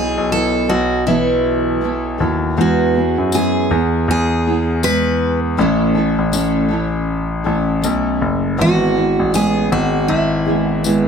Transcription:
Already playing: B1 F#3 B3 E4 G#4
0.17 B1
0.31 F#3 B3 E4 A4
0.68 B1 F#3 B3 E4 F#4 A4
1.06 B2 E3 F#3 B3 E4 A4
1.81 F#3 B3 E4 A4
2.18 D#2 F#3 B3 E4 A4
2.57 E2 E3 G#3 B3 E4 F#4 G#4
2.94 B3 E4 G#4
3.18 F#2
3.32 G#3 B3 E4 G#4, tambourine
3.69 E2 B3 E4 G#4
4.08 E2 G#4
4.46 B3 E4 G#4
4.83 G#3 B3 E4 G#4 B4, tambourine
5.57 A1 A2 E3 A3 C#4 E4 A4
5.95 A3 C#4 E4 A4
6.19 A1
6.32 A3 C#4 E4 A4, tambourine
6.68 A3 C#4 E4 A4
7.44 A1 A3 C#4 E4 A4
7.82 B1 A3 C#4 E4 A4, tambourine
8.21 F#1
8.57 G#1 G#2 E3 G#3 B3 E4 G#4
8.61 F#4
8.95 G#3 B3 E4 G#4
9.19 A1
9.32 G#3 B3 E4 G#4, tambourine
9.70 G#1 G#3 B3 E4 F#4 G#4
10.08 G#1 E4
10.45 G#3 B3 E4 G#4
10.83 G#3 B3 E4 G#4, tambourine

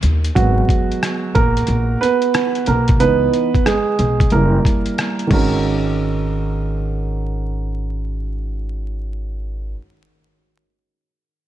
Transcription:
0.03 D#2, closed hi-hat, low conga, shaker
0.24 closed hi-hat, shaker
0.35 G#1 F#3 G#3 B3 F#4, kick, closed hi-hat
0.69 kick, closed hi-hat
0.92 closed hi-hat
1.03 cross-stick, closed hi-hat
1.35 A#1 A#3 A#4, kick, closed hi-hat
1.57 closed hi-hat
1.67 A#1, closed hi-hat
2.01 B3 B4, closed hi-hat
2.22 closed hi-hat
2.34 cross-stick, closed hi-hat
2.55 closed hi-hat
2.66 B1 A#3 A#4, closed hi-hat
2.88 kick, closed hi-hat
2.99 C#2 E3 B3 D#4 B4, closed hi-hat
3.33 closed hi-hat
3.54 kick, closed hi-hat
3.66 G#3 G#4, cross-stick, closed hi-hat
3.99 B1, closed hi-hat
4.20 kick, closed hi-hat
4.30 F#1 G3 A#3 E4 A#4, closed hi-hat
4.65 kick, cross-stick, closed hi-hat
4.86 closed hi-hat
4.98 cross-stick, closed hi-hat
5.19 closed hi-hat
5.27 G#1 D#3 G#3 C#4, kick, crash
5.32 F#4 A#4

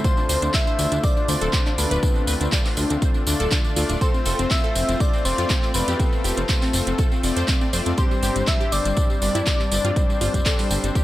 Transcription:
0.04 A3 D4 F4 C5 C6, kick, closed hi-hat, tambourine
0.17 D4, tambourine
0.29 D2 C5, open hi-hat, tambourine
0.42 D2 D4, closed hi-hat, tambourine
0.54 D4 E5 E6, kick, clap, closed hi-hat, tambourine
0.67 C5, tambourine
0.79 D2 D4, open hi-hat, tambourine
0.92 D2 D4, closed hi-hat, tambourine
1.03 D5 D6, kick, closed hi-hat, tambourine
1.17 D4, tambourine
1.28 D2 D3 A3 D4 F4 C5 D5 C6, open hi-hat, tambourine
1.41 D1 A4, closed hi-hat, tambourine
1.53 D4, kick, clap, closed hi-hat, tambourine
1.66 D4, clap, tambourine
1.78 D2 D3 A3 D4 F4 B4 D5 B5, open hi-hat, tambourine
1.91 D1 B4, closed hi-hat, tambourine
2.03 D3 C4 D4, kick, closed hi-hat, tambourine
2.16 D4, tambourine
2.27 D2 B4, open hi-hat, tambourine
2.40 D2 D4, closed hi-hat, tambourine
2.52 D5, kick, clap, closed hi-hat, tambourine
2.65 D4, clap, open hi-hat, tambourine
2.77 D2 D4, open hi-hat, tambourine
2.90 D2 D4, closed hi-hat, tambourine
3.02 C5, kick, closed hi-hat, tambourine
3.14 D4, tambourine
3.27 D2 D3 A3 D4 F4 D5, open hi-hat, tambourine
3.40 D1 A4, closed hi-hat, tambourine
3.51 D4, kick, clap, closed hi-hat, tambourine
3.64 D4, tambourine
3.76 D2 A3 D4 F4 D5, open hi-hat, tambourine
3.89 D1 D4, closed hi-hat, tambourine
4.01 A3 C4 F4 A4 C5 C6, kick, closed hi-hat, tambourine
4.14 C4, tambourine
4.25 F1 A4, open hi-hat, tambourine
4.39 F1 C4, closed hi-hat, tambourine
4.51 C4 E5 E6, kick, clap, closed hi-hat, tambourine
4.64 A4, tambourine
4.75 F1 C4, open hi-hat, tambourine
4.89 F1 C4, closed hi-hat, tambourine
5.00 D5 D6, kick, closed hi-hat, tambourine
5.13 C4, tambourine
5.25 F1 A3 C4 F4 C5 D5 C6, open hi-hat, tambourine
5.38 F2 F4, closed hi-hat, tambourine
5.49 C4, kick, clap, closed hi-hat, tambourine
5.63 C4, clap, tambourine
5.74 F1 A3 C4 F4 B4 D5 B5, open hi-hat, tambourine
5.88 F2 G4, closed hi-hat, tambourine
5.99 A3 C4 F4 A4, kick, closed hi-hat, tambourine
6.13 C4, tambourine
6.24 F1 G4, open hi-hat, tambourine
6.37 F1 C4, closed hi-hat, tambourine
6.49 C5, kick, clap, closed hi-hat, tambourine
6.62 C4, clap, open hi-hat, tambourine
6.73 F1 C4, open hi-hat, tambourine
6.87 F1 C4, closed hi-hat, tambourine
6.98 A4, kick, closed hi-hat, tambourine
7.12 C4, tambourine
7.23 F1 A3 C4 F4 D5, open hi-hat, tambourine
7.37 F2 C5, closed hi-hat, tambourine
7.48 C4, kick, clap, closed hi-hat, tambourine
7.61 C4, tambourine
7.73 F1 A3 C4 F4 C5 D5, open hi-hat, tambourine
7.86 F2 C4, closed hi-hat, tambourine
7.98 G2 G3 C4 D4 G4 C5 C6, kick, closed hi-hat, tambourine
8.11 G3, tambourine
8.23 G1 G4, open hi-hat, tambourine
8.36 G1 G3, closed hi-hat, tambourine
8.47 G3 E5 E6, kick, clap, closed hi-hat, tambourine
8.61 G4, tambourine
8.72 G1 G3 D5 D6, open hi-hat, tambourine
8.85 G1 G3, closed hi-hat, tambourine
8.96 kick, closed hi-hat, tambourine
9.10 G3, tambourine
9.22 G1 G2 G3 C4 D4 D5, open hi-hat, tambourine
9.35 G2 E4, closed hi-hat, tambourine
9.46 G3, kick, clap, closed hi-hat, tambourine
9.60 G3, clap, tambourine
9.71 G1 G2 G3 C4 D4 D5, open hi-hat, tambourine
9.85 G2 F4, closed hi-hat
9.96 G2 G3 C4 D4 C5, kick, closed hi-hat, tambourine
10.09 G3, tambourine
10.21 G1 F4, open hi-hat, tambourine
10.34 G1 G3, kick, closed hi-hat, tambourine
10.46 A4, kick, clap, closed hi-hat, tambourine
10.59 G3, clap, open hi-hat, tambourine
10.71 G1 G3, open hi-hat, tambourine
10.84 G1 G3, closed hi-hat, tambourine
10.95 G4, kick, closed hi-hat, tambourine

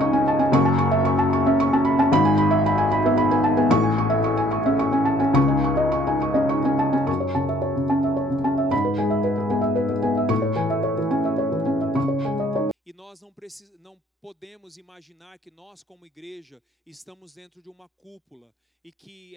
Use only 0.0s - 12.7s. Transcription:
Already playing: C#2 C#3 C#4 D#5 G#5
0.00 D#4 C#6
0.13 C#4 G#5
0.28 A5
0.39 C#4 G#5
0.52 F#1 F#2 C#6
0.65 A5
0.78 C#6
0.91 E5
1.05 C#6
1.19 A5
1.33 C#6
1.46 C#4 E5
1.60 C#6
1.73 C#4 A5
1.85 B5
1.99 C#4 A5
2.12 G#1 G#2 B5
2.25 G#5
2.38 B5
2.51 E5
2.66 B5
2.78 G#5
2.92 B5
3.06 B3 E5
3.17 B5
3.31 B3 G#5
3.44 A5
3.57 B3 G#5
3.70 A1 A2 C#6
3.83 G#5
3.98 C#6
4.10 E5
4.24 C#6
4.37 G#5
4.51 C#6
4.66 C#4 E5
4.79 C#6
4.92 C#4 G#5
5.05 A5
5.20 C#4 G#5
5.33 C#2 C#3 C#6
5.48 D#4 G#5
5.64 C#6
5.77 D#5
5.92 C#6
6.07 D#4 G#5
6.22 C#6
6.34 C#4 D#5
6.49 D#4 C#6
6.65 C#4 G#5
6.79 A5
6.93 C#4 G#5
7.06 F#2 C#6
7.20 C#5
7.35 C#3 A5
7.49 E5
7.62 C#5
7.76 C#3
7.90 C#4 A5
8.04 E5
8.16 C#5
8.30 C#3
8.44 C#4 A5
8.58 E5
8.71 G#2 B5
8.85 B4
8.98 G#3 G#5
9.10 E5
9.24 B4
9.38 G#3
9.50 B3 G#5
9.61 E5
9.75 B4
9.89 G#3
10.02 B3 G#5
10.17 E5
10.29 A2 C#6
10.42 C#5
10.56 E3 G#5
10.70 E5
10.83 C#5
10.98 E3
11.11 C#4 G#5
11.25 E5
11.38 C#5
11.52 E3
11.65 C#4 G#5
11.81 E5
11.95 C#3 C#6
12.08 C#5
12.25 G#3 G#5
12.40 D#5
12.55 D#4 C#5

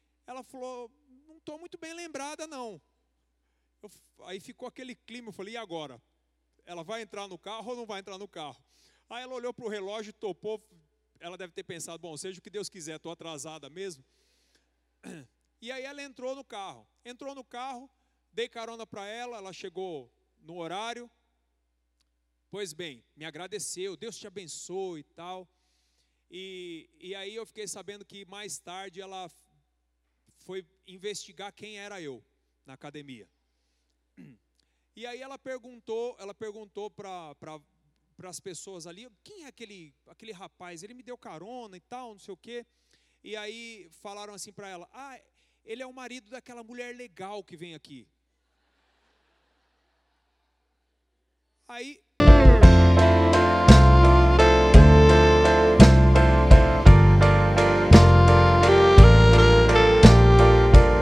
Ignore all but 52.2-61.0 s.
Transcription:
Already playing: C3 A3 C4 D4 E4 F4
52.27 E4 F4 A4 C5, kick
52.45 kick
52.61 F2 F3 A3 C4 D4 E4 F4 A4 C5 D5 C6, kick, crash
52.97 E4 F4 A4 C5, ride
53.01 E4
53.32 E4 F4 A4 C5, ride
53.68 C2 E4 F4 A4 C5, snare, ride
54.03 E4 F4 A4 D5, ride
54.39 E4 F4 A4 C5, ride
54.74 D2 E4 F4 A4 C5, kick, ride
55.09 E4 F4 A4 C5, ride
55.44 E4 F4 A4 C5, ride
55.79 C2 E4 F4 A4 C5, snare, ride
56.15 E4 F4 A4 C5, ride
56.51 E4 F4 A4 C5, kick, ride
56.85 G1 F3 G3 A#3 D4 F4 G4 A4 A#4 D5 F5 G5, kick, ride
57.21 F4 A4 A#4 D5, ride
57.56 F4 A4 A#4 D5, ride
57.91 F1 F4 A4 A#4 D5, snare, ride
57.96 F4
58.27 F4 A4 A#4 D5, ride
58.61 F4 A4 A#4 D5, ride
58.69 G4
58.98 A1 F4 A4 A#4 D5, kick, ride
59.04 A#4
59.32 F4 A4 A#4 D5, ride
59.38 A#4
59.68 F4 A4 A#4 D5, ride
59.75 A4
60.03 A#1 F4 A4 A#4 D5, snare, ride
60.09 G4
60.38 F4 A4 A#4 D5, ride
60.73 F4 A4 A#4 D5, kick, ride

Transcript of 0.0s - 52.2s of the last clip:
Ela falou, não estou muito bem lembrada não. Eu, aí ficou aquele clima, eu falei, e agora? Ela vai entrar no carro ou não vai entrar no carro? Aí ela olhou para o relógio, topou, ela deve ter pensado, bom, seja o que Deus quiser, estou atrasada mesmo. E aí ela entrou no carro. Entrou no carro, dei carona para ela, ela chegou no horário. Pois bem, me agradeceu, Deus te abençoe e tal. E, e aí eu fiquei sabendo que mais tarde ela foi investigar quem era eu na academia. E aí ela perguntou, ela perguntou para para as pessoas ali, quem é aquele, aquele rapaz? Ele me deu carona e tal, não sei o quê. E aí falaram assim para ela: Ah, ele é o marido daquela mulher legal que vem aqui. Aí,